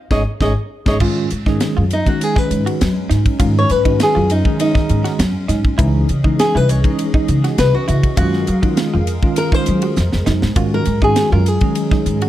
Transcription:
0.11 upright bass G#1, tine electric piano G#3 C#4 D#4, nylon-string guitar G#4 C#5 D#5, kick, snare
0.41 upright bass G#1, tine electric piano G#3 C#4 D#4, nylon-string guitar G#4 C#5 D#5, kick, snare
0.86 upright bass G#1, tine electric piano G#3 C#4 D#4, nylon-string guitar G#4 C#5 D#5, kick, snare
1.00 upright bass G#2, tine electric piano D#3 G#3 C#4 F4, analog synth pad F#3 G#3 C#4, clean electric guitar F4, kick, crash
1.30 upright bass G#2, hi-hat pedal, ride
1.46 tine electric piano D#3 G#3 C#4 G#4, clean electric guitar D#4, kick, snare
1.60 snare, hi-hat pedal, ride
1.77 upright bass F#2, clean electric guitar F4
1.90 nylon-string guitar D#4, hi-hat pedal, ride
2.06 tine electric piano D#3 G#3 C#4 D#4, nylon-string guitar F#4, kick, ride
2.21 nylon-string guitar G#4, hi-hat pedal, ride
2.36 clean electric guitar D#4, nylon-string guitar B4, muted upright bass stroke, kick, snare
2.51 upright bass G#2, hi-hat pedal, ride
2.66 clean electric guitar F#4, ride
2.81 upright bass F#2, snare, hi-hat pedal, ride
3.10 upright bass G#2, clean electric guitar D#4, snare, hi-hat pedal, ride
3.26 kick, ride
3.39 upright bass G#2, tine electric piano D#3 G#3 C#4 D#4, clean electric guitar F4, kick, hi-hat pedal, ride
3.59 nylon-string guitar C#5
3.70 upright bass G#2, nylon-string guitar B4, hi-hat pedal, ride
3.85 tine electric piano D#3 G#3 C#4 F#4, clean electric guitar D#4, kick, ride
4.00 nylon-string guitar G#4, snare, hi-hat pedal, ride
4.15 upright bass F#2, clean electric guitar F4
4.30 nylon-string guitar D#4, hi-hat pedal, ride
4.45 tine electric piano D#3 G#3 C#4 G#4, kick
4.60 nylon-string guitar D#4, hi-hat pedal, ride
4.75 clean electric guitar D#4, muted upright bass stroke, kick, snare
4.89 upright bass G#2, hi-hat pedal, ride
5.04 clean electric guitar F#4, snare, ride
5.19 upright bass F#2, snare, hi-hat pedal, ride
5.48 upright bass G#2, clean electric guitar D#4, snare, hi-hat pedal, ride
5.65 kick
5.77 upright bass C#2, analog synth pad E3 G#4 D#5, tine electric piano E3 G#3 C#4 D#4, clean electric guitar E4, kick, hi-hat pedal, ride
6.09 upright bass C#3, hi-hat pedal, ride
6.24 tine electric piano E3 G#3 C#4 D#4, clean electric guitar D#4, kick
6.39 nylon-string guitar G#4, snare, hi-hat pedal, ride
6.55 upright bass C2, clean electric guitar E4, nylon-string guitar B4
6.69 nylon-string guitar C#5, hi-hat pedal, ride
6.83 tine electric piano E3 G#3 C#4 D#4, kick, ride
6.99 hi-hat pedal, ride
7.14 clean electric guitar D#4, muted upright bass stroke, kick
7.28 upright bass C#3, hi-hat pedal, ride
7.44 clean electric guitar F#4, snare, ride
7.58 upright bass C2, nylon-string guitar B4, snare, hi-hat pedal, ride
7.75 nylon-string guitar F#4
7.88 upright bass C#3, clean electric guitar E4, nylon-string guitar F#4, hi-hat pedal, ride
8.03 kick, ride
8.15 upright bass F#2, tine electric piano D#3 G#3 C#4 F4, analog synth pad G#3 G#4 A#4 F5, nylon-string guitar F#4, clean electric guitar F5, kick, hi-hat pedal, ride
8.33 snare
8.47 upright bass F#3, hi-hat pedal, ride
8.62 tine electric piano D#3 G#3 C#4 F4, clean electric guitar D#4, kick, ride
8.77 snare, hi-hat pedal, ride
8.94 upright bass F2, clean electric guitar F4
9.07 hi-hat pedal, ride
9.22 tine electric piano D#3 G#3 C#4 F4, kick
9.36 nylon-string guitar A#4, hi-hat pedal, ride
9.52 clean electric guitar D#4, nylon-string guitar C5, muted upright bass stroke, kick
9.66 upright bass F#3, hi-hat pedal, ride
9.82 clean electric guitar F#4, ride
9.96 upright bass F2, snare, hi-hat pedal
10.12 upright bass F2, snare
10.26 upright bass F#2, clean electric guitar D#4, snare, hi-hat pedal
10.42 upright bass G#2, snare
10.56 upright bass G#2, tine electric piano D#3 G#3 C#4 F#4, analog synth pad F#3 G#3 C#4, clean electric guitar F4, kick, hi-hat pedal, ride
10.74 nylon-string guitar A#4
10.85 upright bass G#2, hi-hat pedal, ride
11.01 tine electric piano D#3 G#3 C#4 F#4, clean electric guitar D#4, nylon-string guitar G#4, kick
11.16 snare, hi-hat pedal, ride
11.32 upright bass F#2, clean electric guitar F4, nylon-string guitar A#4
11.46 nylon-string guitar G#4, hi-hat pedal, ride
11.61 tine electric piano D#3 G#3 C#4 G#4, kick, ride
11.75 hi-hat pedal, ride
11.91 clean electric guitar D#4, muted upright bass stroke, kick, snare
12.06 upright bass G#2, hi-hat pedal, ride
12.21 clean electric guitar F#4, ride

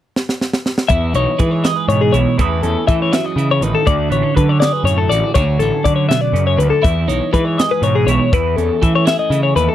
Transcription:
0.16 snare
0.29 snare
0.41 snare
0.53 snare
0.66 snare
0.78 snare
0.89 picked electric bass E2, clean electric guitar E3 E4 E5, kick, closed hi-hat
1.14 picked electric bass B1, clean electric guitar D#4 C#5, closed hi-hat
1.39 picked electric bass E3, clean electric guitar G#3 B4, kick, closed hi-hat
1.51 clean electric guitar C#5
1.64 clean electric guitar G#4 D#5, snare, closed hi-hat
1.76 clean electric guitar B4
1.88 picked electric bass G#2, clean electric guitar B2 C#5, closed hi-hat
2.01 clean electric guitar G#4
2.13 picked electric bass B1, clean electric guitar E4 C#5, closed hi-hat
2.38 picked electric bass E2, clean electric guitar E3 A3 C#4 E4 G#4 B4, kick, closed hi-hat
2.63 picked electric bass E2, clean electric guitar C#4 A4, closed hi-hat
2.88 picked electric bass E3, clean electric guitar A3 E5, kick, closed hi-hat
3.02 clean electric guitar C#5
3.12 clean electric guitar F#3 E5, snare, closed hi-hat
3.26 clean electric guitar D#5
3.36 picked electric bass C#3, clean electric guitar E3, closed hi-hat
3.51 clean electric guitar C#5
3.61 picked electric bass A1, clean electric guitar D#3 B4, closed hi-hat
3.75 clean electric guitar A4
3.86 picked electric bass D2, clean electric guitar D3 F#4 D5, kick, closed hi-hat
4.10 picked electric bass A1, clean electric guitar B3 C#5, closed hi-hat
4.23 clean electric guitar C#4
4.35 picked electric bass D3, clean electric guitar F#3 B4, kick, closed hi-hat
4.49 clean electric guitar C#5
4.60 clean electric guitar G#4 D5, snare, closed hi-hat
4.73 clean electric guitar B4
4.84 picked electric bass F#2, clean electric guitar A2 C#5, closed hi-hat
4.98 clean electric guitar A4
5.10 picked electric bass A1, clean electric guitar F#4 D5, closed hi-hat
5.35 picked electric bass D2, clean electric guitar D3 F#4 C#5, kick, closed hi-hat
5.58 picked electric bass A1, clean electric guitar C#4 A4, closed hi-hat
5.84 picked electric bass D3, clean electric guitar F#3 D5, kick, closed hi-hat
5.96 clean electric guitar C#5
6.09 clean electric guitar B2 E5, snare, closed hi-hat
6.21 clean electric guitar D5
6.33 picked electric bass F#2, clean electric guitar C#3, closed hi-hat
6.47 clean electric guitar C#5
6.57 picked electric bass D2, clean electric guitar D3 B4, closed hi-hat
6.70 clean electric guitar A4
6.82 picked electric bass E2, clean electric guitar E3 E4 E5, kick, closed hi-hat
7.08 picked electric bass B1, clean electric guitar D#4 C#5, closed hi-hat
7.33 picked electric bass E3, clean electric guitar G#3 B4, kick, closed hi-hat
7.45 clean electric guitar C#5
7.58 clean electric guitar G#4 D#5, snare, closed hi-hat
7.71 clean electric guitar B4
7.82 picked electric bass G#2, clean electric guitar B2 C#5, closed hi-hat
7.95 clean electric guitar G#4
8.06 picked electric bass B1, clean electric guitar E4 C#5, closed hi-hat
8.33 picked electric bass E2, clean electric guitar E3 E4 B4, kick, closed hi-hat
8.56 picked electric bass E2, clean electric guitar C#4 A4, closed hi-hat
8.82 picked electric bass E3, clean electric guitar A3 E5, kick, closed hi-hat
8.95 clean electric guitar C#5
9.06 clean electric guitar G#4 E5, snare, closed hi-hat
9.19 clean electric guitar D#5
9.30 picked electric bass C#3, clean electric guitar E3, closed hi-hat
9.43 clean electric guitar C#5
9.56 picked electric bass D#2, clean electric guitar E4 B4, closed hi-hat
9.69 clean electric guitar A4

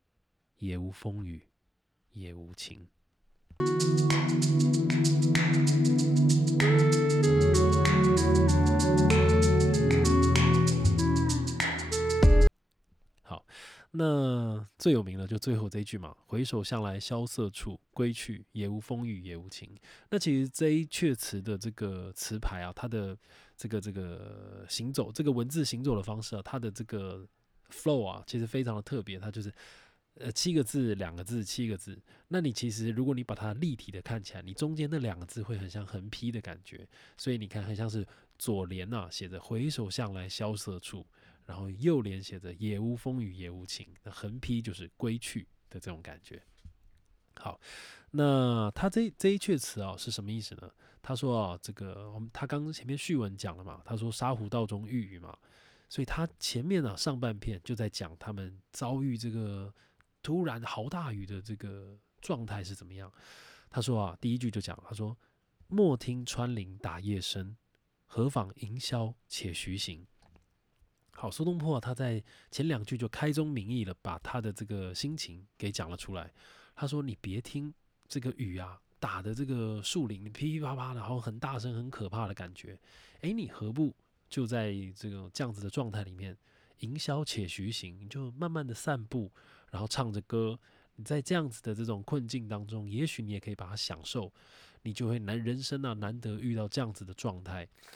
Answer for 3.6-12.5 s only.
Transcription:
Already playing: analog synth pad D3 E3 B3 E4, clarinet F#4
3.66 shaker
3.80 shaker
3.98 shaker
4.10 finger snap, shaker
4.29 shaker
4.42 shaker
4.60 shaker
4.74 shaker
4.90 finger snap, shaker
5.05 shaker
5.22 shaker
5.35 finger snap, shaker
5.54 shaker
5.67 shaker
5.85 shaker
5.99 shaker
6.16 shaker
6.30 shaker
6.47 shaker
6.60 clarinet A4, finger snap, shaker
6.79 shaker
6.93 shaker
7.10 shaker
7.23 analog synth pad E2 F#3 A3 F#4 C#5, clarinet G#4, shaker
7.41 shaker
7.54 clarinet F#4, shaker
7.72 shaker
7.85 finger snap, shaker
8.04 shaker
8.17 clarinet E4, shaker
8.35 shaker
8.48 clarinet D4, shaker
8.66 shaker
8.80 shaker
8.98 shaker
9.10 clarinet A4, finger snap, shaker
9.29 shaker
9.42 shaker
9.60 shaker
9.66 clarinet A4
9.73 analog synth pad B2 E3 C#4, clarinet G#4, shaker
9.91 finger snap, shaker
10.04 clarinet F#4, shaker
10.23 shaker
10.35 clarinet F#4, finger snap, shaker
10.54 shaker
10.67 shaker
10.84 udu, shaker
10.98 clarinet E4, shaker
11.16 shaker
11.30 shaker
11.47 shaker
11.60 finger snap, shaker
11.79 shaker
11.92 clarinet A4, shaker
12.10 shaker
12.23 sub bass E1, nylon-string guitar D4, clarinet G#4, kick, shaker
12.41 shaker

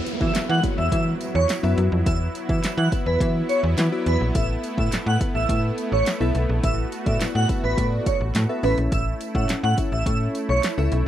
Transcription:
Already playing: supersaw synth F#3 B3 E4, downlifter
0.06 closed hi-hat, tambourine
0.20 fm bass E3, synth keys B3 E4 F#4 B4 E5, digital synth lead E5, kick
0.35 fm bass E3, snare, clap, closed hi-hat, tambourine
0.49 fm bass E3, digital synth lead F#5
0.63 synth keys B3 E4 F#4 B4 C#5, kick, closed hi-hat, tambourine
0.78 fm bass E2, digital synth lead E5
0.92 fm bass E3, synth keys B3 E4 F#4 B4 E5, digital synth lead E5, kick, closed hi-hat
1.21 closed hi-hat, tambourine
1.35 fm bass E2, digital synth lead C#5
1.49 snare, clap, closed hi-hat, tambourine
1.63 fm bass F#2, synth keys B3 E4 F#4 B4 E5
1.78 fm bass F#2, closed hi-hat
1.92 fm bass F2
2.06 fm bass E2, synth keys B3 E4 F#4 B4 E5, digital synth lead E5, kick, closed hi-hat, tambourine
2.35 closed hi-hat, tambourine
2.49 fm bass E3, synth keys B3 E4 F#4 B4 E5, digital synth lead E5, kick
2.63 fm bass E3, snare, clap, closed hi-hat, tambourine
2.77 fm bass E3, digital synth lead F#5
2.92 synth keys B3 E4 F#4 B4 E5, kick, closed hi-hat, tambourine
3.06 fm bass E2, digital synth lead B4
3.20 fm bass E3, synth keys B3 E4 F#4 B4 E5, kick, closed hi-hat, tambourine
3.49 digital synth lead C#5, closed hi-hat, tambourine
3.63 fm bass E2
3.77 fm bass E3, snare, clap, closed hi-hat, tambourine
3.92 synth keys B3 E4 F#4 B4 D5
4.06 fm bass E2, digital synth lead B4, closed hi-hat
4.21 fm bass A#1
4.35 fm bass A1, supersaw synth A3, synth keys B3 E4 A4 B4 E5, digital synth lead E5, kick, closed hi-hat, tambourine
4.63 closed hi-hat, tambourine
4.77 fm bass A2, synth keys B3 E4 A4 B4 E5, digital synth lead E5, kick
4.92 snare, clap, closed hi-hat, tambourine
5.06 fm bass A2, digital synth lead F#5
5.21 synth keys B3 E4 A4 B4 F#5, kick, closed hi-hat, tambourine
5.35 fm bass A1, digital synth lead E5
5.49 fm bass A2, synth keys B3 E4 A4 B4 E5, digital synth lead E5, kick, closed hi-hat, tambourine
5.78 closed hi-hat, tambourine
5.92 fm bass A1, digital synth lead C#5
6.06 snare, clap, closed hi-hat, tambourine
6.20 fm bass B1, synth keys B3 E4 A4 B4 E5
6.35 fm bass B1, closed hi-hat, tambourine
6.49 fm bass A#1
6.63 fm bass A1, synth keys B3 E4 A4 B4 E5, supersaw synth F#4, digital synth lead E5, kick, closed hi-hat, tambourine
6.92 closed hi-hat, tambourine
7.06 fm bass A2, synth keys B3 E4 A4 B4 D5, digital synth lead E5, kick, closed hi-hat
7.20 snare, clap, closed hi-hat, tambourine
7.35 fm bass A2, digital synth lead F#5
7.49 synth keys B3 E4 A4 B4 E5, kick, closed hi-hat, tambourine
7.64 fm bass A1, digital synth lead B4
7.77 fm bass A2, synth keys B3 E4 A4 B4 D5, kick, closed hi-hat, tambourine
8.06 digital synth lead C#5, kick, closed hi-hat, tambourine
8.21 fm bass A1
8.35 fm bass A2, snare, clap, closed hi-hat, tambourine
8.49 synth keys B3 E4 A4 B4 E5
8.63 fm bass A1, supersaw synth A3 E4, synth keys C#4 E4 A4 C#5 E5, digital synth lead B4, open hi-hat, tambourine
8.78 fm bass A#1, closed hi-hat
8.92 fm bass A1, digital synth lead E5, kick, closed hi-hat, tambourine
9.21 closed hi-hat, tambourine
9.34 fm bass A2, synth keys C#4 E4 A4 C#5 F#5, digital synth lead E5, kick
9.49 fm bass A2, snare, clap, closed hi-hat, tambourine
9.63 fm bass A2, digital synth lead F#5
9.78 synth keys C#4 E4 A4 C#5 E5, kick, closed hi-hat, tambourine
9.91 fm bass A1, digital synth lead E5
10.06 fm bass A2, synth keys C#4 E4 A4 C#5 E5, digital synth lead E5, kick, closed hi-hat
10.35 closed hi-hat, tambourine
10.49 fm bass B1, digital synth lead C#5
10.63 snare, clap, closed hi-hat, tambourine
10.78 fm bass C#2, synth keys C#4 E4 A4 C#5 E5
10.92 fm bass B1, closed hi-hat, tambourine

